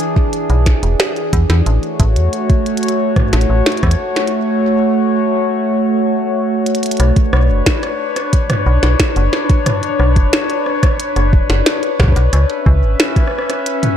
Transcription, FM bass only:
0.50 B1
0.83 E1
1.33 E2
1.50 E2
1.66 A1
2.00 A1
2.16 E2
3.33 A1
3.50 A1
3.83 E2
7.00 B1
7.33 B1
7.50 F#1
8.66 B1
8.83 B1
9.16 F#1
10.00 B1
10.16 F#1
11.16 F#1
11.50 F#1
12.00 B1
12.16 B1
12.33 C#2
12.66 C#2
12.83 G#1

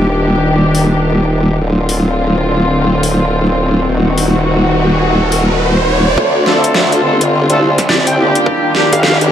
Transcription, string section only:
Already playing: D#3 D4 G4
1.60 D3 C4 F4
3.88 D#3 F#4
6.17 D3 C4 F4
8.46 D#3 D4 G4

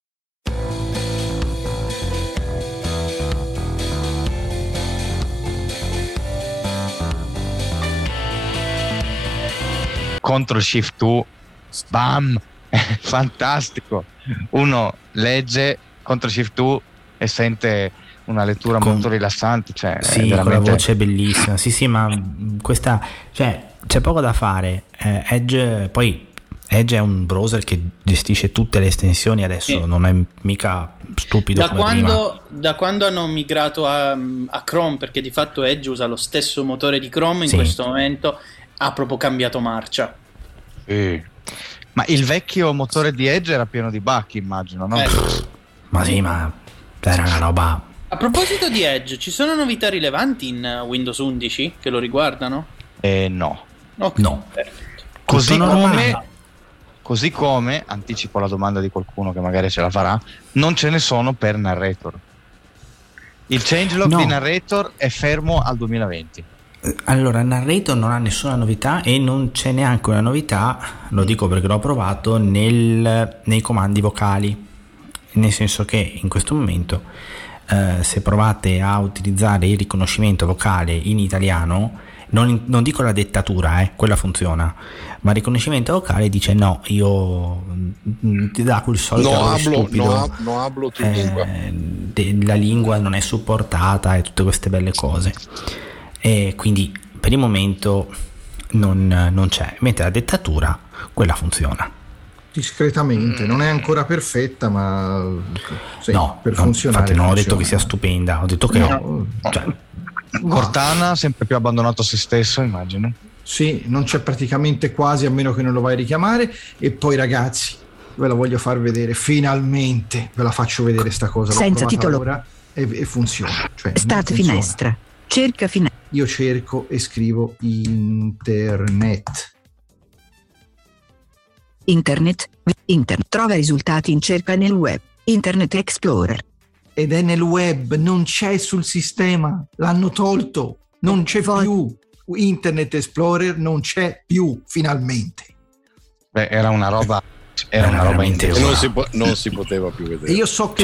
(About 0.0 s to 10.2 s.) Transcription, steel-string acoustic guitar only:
0.46 A2 E3 A3 C4 E4 B4
0.68 A3 C4 E4 B4
0.92 A2 E3 A3 C4 E4 B4
1.64 A3 C4 E4 B4
1.87 A3 C4 E4 B4
2.10 A3 C4 E4 B4
2.34 E3 G3 B3 E4
2.58 G3 B3 E4
2.82 E3 G3 B3 E4
3.54 G3 B3 E4
3.77 E3 G3 B3 E4
4.02 G3 B3 E4
4.25 F3 G3 C4 F4 A4
4.48 C4 F4 A4
4.73 F3 G3 C4 F4 A4
5.44 C4 F4 A4
5.68 G3 C4 F4 A4
5.91 C4 F4 A4
6.15 G2 D3 G3 C4 D4 G4
6.39 G3 C4 D4 G4
6.62 G2 D3 G3 C4 D4 G4
7.34 G3 C4 D4 G4
7.57 G3 C4 D4 G4
7.81 G3 C4 D4 G4
8.05 A2 E3 A3 C4 E4 B4
8.28 A3 C4 E4 B4
8.51 A3 C4 E4 B4
9.23 A3 C4 E4 B4
9.48 A2 E3 A3 C4 E4
9.71 A3 C4 E4 B4
9.95 E3 G3 B3 E4

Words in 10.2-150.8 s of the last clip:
Ctrl Shift 2 bam è fantastico uno legge Ctrl Shift 2 e sente una lettura Con- molto rilassante cioè è Sì, veramente voce bellissima. Sì, sì, ma questa, cioè, c'è poco da fare. Eh, Edge, poi Edge è un browser che gestisce tutte le estensioni adesso, Sì. non è mica stupido Da come prima. quando, da quando hanno migrato a, a Chrome, perché di fatto Edge usa lo stesso motore di Chrome, in Sì. questo momento ha proprio cambiato marcia. ma il vecchio motore di Edge era pieno di bug immagino no? Eh, Ma sì, ma era una roba. a proposito di Edge, ci sono novità rilevanti in Windows 11 che lo riguardano? Eh, no Ok, No. perfetto. così come così come anticipo la domanda di qualcuno che magari ce la farà non ce ne sono per narrator il changelog No. di narrator è fermo al 2020 Eh, Allora, Narrator non ha nessuna novità e non c'è neanche una novità, lo dico perché l'ho provato, nel- nei comandi vocali. Nel senso che in questo momento, eh, se provate a utilizzare il riconoscimento vocale in italiano, non, non dico la dettatura, eh, quella funziona, ma il riconoscimento vocale dice no, io mm, ti dà quel solito No hablo, stupido. no, no hablo Eh, lingua. de- la lingua non è supportata e tutte queste belle cose e quindi per il momento non, non c'è mentre la dettatura quella funziona Discretamente, non è ancora perfetta, ma sì, no per funzionare. infatti non ho detto che sia stupenda ho detto che No, cioè, Cortana sempre più abbandonato a se stesso immagino Sì, non c'è praticamente quasi a meno che non lo vai a richiamare. E poi, ragazzi, ve la voglio far vedere. Finalmente ve la faccio vedere sta cosa. L'ho Senza titolo. ora e, e funziona. Cioè, Start funziona. finestra. Cerca finestra. Io cerco e scrivo internet. Internet. Internet. Trova risultati in cerca nel web. Internet Explorer. Ed è nel web, non c'è sul sistema. L'hanno tolto. Non c'è più. Internet Explorer non c'è più, finalmente. Beh, era una roba era una roba intensa. Non si, po- non si poteva più vedere. E io so che